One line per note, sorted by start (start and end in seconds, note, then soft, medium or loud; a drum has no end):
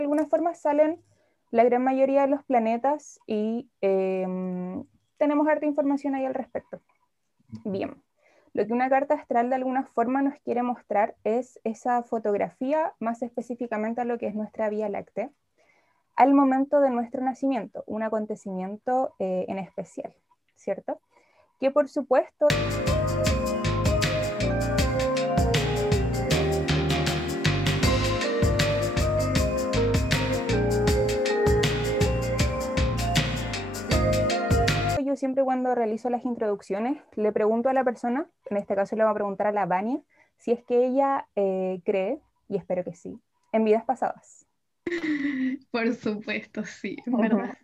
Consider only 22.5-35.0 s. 22.50 22.77 G#1 medium
22.50 24.37 C3 medium
22.50 23.25 G#3 medium
22.50 26.27 G#3 medium
22.50 24.36 A#3 medium
22.50 24.37 A#3 medium
22.50 24.37 C4 medium
22.50 24.37 D#4 medium
22.50 23.09 F4 medium
22.50 24.37 F4 medium
22.50 24.38 F4 medium
22.50 22.71 G#4 medium
22.50 22.93 D5 loud
22.50 snare loud
22.50 closed hi-hat medium
22.50 shaker medium
22.71 23.47 G#4 medium
22.71 22.87 C5 medium
22.71 shaker soft
22.87 23.35 G1 medium
22.87 24.49 C5 medium
22.87 kick medium
22.87 closed hi-hat medium
22.87 shaker soft
22.92 23.32 D#5 loud
23.08 23.64 F4 medium
23.08 23.25 C5 medium
23.08 shaker soft
23.25 24.49 G#3 medium
23.25 23.46 D#5 medium
23.25 kick medium
23.25 closed hi-hat medium
23.25 shaker medium
23.30 23.90 C5 loud
23.46 23.85 G#4 medium
23.46 shaker medium
23.64 24.25 G#1 loud
23.64 24.02 F4 medium
23.64 snare soft
23.64 closed hi-hat medium
23.84 24.22 G#4 medium
23.84 24.01 D#5 medium
23.84 24.36 D#5 loud
23.84 kick medium
23.84 closed hi-hat medium
23.84 shaker soft
24.02 24.98 F4 medium
24.02 24.22 C5 medium
24.02 snare loud
24.02 closed hi-hat loud
24.02 shaker medium
24.23 24.49 G#4 medium
24.23 shaker soft
24.36 24.76 A#2 medium
24.36 26.26 G#3 medium
24.36 24.44 D#5 medium
24.40 25.02 A#1 loud
24.40 26.29 D3 medium
24.40 26.29 C4 medium
24.40 26.27 C4 medium
24.40 26.28 D4 medium
24.40 24.49 F#4 medium
24.40 24.60 D5 medium
24.40 24.83 D5 loud
24.40 26.29 G5 medium
24.40 closed hi-hat medium
24.50 26.32 G5 medium
24.61 25.15 G#3 medium
24.61 shaker soft
24.78 26.39 A#2 medium
24.78 25.15 C5 medium
24.78 25.42 C5 loud
24.78 kick loud
24.78 closed hi-hat medium
24.78 shaker medium
24.99 25.36 D4 medium
24.99 closed hi-hat medium
24.99 shaker soft
25.15 25.53 G#3 medium
25.15 25.52 F5 medium
25.15 closed hi-hat medium
25.37 25.82 A#1 medium
25.37 25.74 D4 medium
25.37 25.58 A#4 medium
25.37 kick medium
25.37 shaker soft
25.54 26.11 G#3 medium
25.54 25.96 G#4 medium
25.54 snare loud
25.54 closed hi-hat medium
25.54 shaker medium
25.75 26.39 D4 medium
25.75 25.92 D5 medium
25.75 shaker soft
25.92 26.23 A#1 medium
25.92 26.39 G4 medium
25.92 27.46 G4 medium
25.92 kick medium
25.92 closed hi-hat medium
25.92 shaker soft
26.13 26.39 G#3 medium
26.13 26.30 C5 medium
26.13 shaker soft
26.29 26.61 D#2 loud
26.29 27.81 D#3 medium
26.29 27.82 D#3 medium
26.29 27.81 G3 medium
26.29 27.79 A#3 medium
26.29 27.81 C#4 medium
26.29 27.80 C#4 medium
26.29 27.81 F4 medium
26.29 26.50 D#5 medium
26.29 snare medium
26.29 closed hi-hat medium
26.29 shaker medium
26.34 26.40 F#4 medium
26.40 27.85 G4 medium
26.51 26.88 C#4 medium
26.51 shaker soft
26.68 27.30 D#2 loud
26.68 27.05 G3 medium
26.68 snare medium
26.68 closed hi-hat medium
26.89 27.25 C#4 medium
26.89 27.06 F5 medium
26.89 snare medium
26.89 shaker soft
27.06 27.64 G3 medium
27.06 snare medium
27.06 closed hi-hat medium
27.06 shaker medium
27.27 27.91 C#4 medium
27.27 shaker soft
27.44 27.76 G1 loud
27.44 28.04 F4 medium
27.44 snare loud
27.44 closed hi-hat medium
27.66 27.91 G3 medium
27.66 snare medium
27.66 shaker soft
27.81 28.14 G#1 loud
27.81 29.35 G#3 medium
27.81 30.44 A#3 medium
27.81 30.45 C4 medium
27.81 30.46 D#4 medium
27.81 28.20 C5 loud
27.81 kick loud
27.81 closed hi-hat medium
27.81 crash medium
27.81 shaker medium
27.86 30.47 F4 medium
27.86 28.25 C5 loud
28.04 28.42 F4 medium
28.04 closed hi-hat medium
28.04 shaker soft
28.21 28.59 C4 medium
28.21 28.57 A#4 medium
28.21 29.02 D5 loud
28.21 closed hi-hat medium
28.42 28.87 G#1 medium
28.42 28.80 F4 medium
28.42 kick medium
28.42 shaker soft
28.59 29.18 C4 medium
28.59 snare loud
28.59 closed hi-hat medium
28.59 shaker medium
28.80 29.56 F4 medium
28.80 28.96 C5 medium
28.80 shaker medium
28.97 29.44 G1 medium
28.97 30.73 A#4 medium
28.97 29.40 D#5 loud
28.97 kick medium
28.97 closed hi-hat medium
28.97 shaker soft
29.18 29.74 C4 medium
29.18 29.34 C5 medium
29.18 shaker soft
29.35 30.70 G#3 medium
29.35 29.75 C5 loud
29.35 29.55 D#5 medium
29.35 kick loud
29.35 closed hi-hat loud
29.35 shaker medium
29.56 29.93 F4 medium
29.56 shaker soft
29.73 30.34 G#1 loud
29.73 30.11 C4 medium
29.73 29.91 A#4 loud
29.73 snare soft
29.73 closed hi-hat medium
29.94 30.31 F4 medium
29.94 30.10 D#5 medium
29.94 kick medium
29.94 closed hi-hat soft
29.94 shaker medium
30.11 30.69 C4 medium
30.11 30.54 A#4 loud
30.11 30.31 C5 medium
30.11 snare loud
30.11 closed hi-hat medium
30.11 shaker medium
30.32 31.08 F4 medium
30.32 shaker soft
30.48 31.10 A#1 loud
30.48 30.85 A#2 medium
30.48 33.49 G#3 medium
30.48 33.49 C4 medium
30.48 33.50 D4 medium
30.48 30.69 D5 medium
30.48 closed hi-hat medium
30.53 31.27 G#4 loud
30.53 33.51 G5 medium
30.70 31.25 G#3 medium
30.70 shaker medium
30.87 32.38 A#2 medium
30.87 31.23 C5 medium
30.87 kick loud
30.87 closed hi-hat medium
30.87 shaker medium
31.08 31.45 D4 medium
31.08 closed hi-hat medium
31.08 shaker soft
31.25 31.63 G#3 medium
31.25 31.61 A#4 medium
31.25 closed hi-hat medium
31.29 32.06 G#4 medium
31.46 31.91 A#1 medium
31.46 31.83 D4 medium
31.46 kick medium
31.46 shaker medium
31.63 32.22 G#3 medium
31.63 snare loud
31.63 closed hi-hat medium
31.63 shaker medium
31.84 32.59 D4 medium
31.84 32.01 C5 medium
31.84 shaker medium
32.01 32.48 A#1 medium
32.01 33.54 G4 medium
32.01 33.55 C5 medium
32.01 kick medium
32.01 closed hi-hat medium
32.01 shaker medium
32.22 32.77 G#3 medium
32.22 32.39 C5 medium
32.22 shaker soft
32.39 34.00 A#2 medium
32.39 32.59 D5 medium
32.39 kick loud
32.39 closed hi-hat medium
32.39 shaker medium
32.61 32.97 D4 medium
32.61 shaker soft
32.77 33.53 A#1 loud
32.77 33.15 G#3 medium
32.77 kick loud
32.77 snare soft
32.77 closed hi-hat medium
32.97 33.36 D4 medium
32.97 33.14 F5 medium
32.97 closed hi-hat medium
32.97 shaker medium
33.15 33.75 G#3 medium
33.15 snare loud
33.15 closed hi-hat medium
33.15 shaker medium
33.37 34.00 D4 medium
33.37 shaker soft
33.53 33.84 G1 loud
33.53 34.00 G4 medium
33.53 closed hi-hat medium
33.74 33.93 G#3 medium
33.74 shaker medium
33.89 34.22 G#1 loud
33.89 34.97 G#3 medium
33.89 34.97 A#3 medium
33.89 34.97 C4 medium
33.89 34.97 D#4 medium
33.89 34.29 C5 loud
33.89 34.27 D#5 loud
33.89 kick loud
33.89 closed hi-hat medium
33.89 shaker medium
33.94 34.97 F4 medium
34.13 34.51 G#4 medium
34.13 closed hi-hat medium
34.13 shaker soft
34.29 34.67 F4 medium
34.29 34.66 A#4 medium
34.29 34.97 F5 loud
34.29 closed hi-hat medium
34.51 34.95 G#1 loud
34.51 34.88 G#4 medium
34.51 kick medium
34.51 shaker medium
34.68 34.97 F4 medium
34.68 snare loud
34.68 closed hi-hat medium
34.68 shaker medium
34.88 34.97 G#4 medium
34.88 34.97 C5 medium
34.88 shaker medium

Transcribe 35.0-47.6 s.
yo siempre cuando realizo las introducciones le pregunto a la persona, en este caso le voy a preguntar a la Vania, si es que ella eh, cree, y espero que sí, en vidas pasadas. Por supuesto, sí, en verdad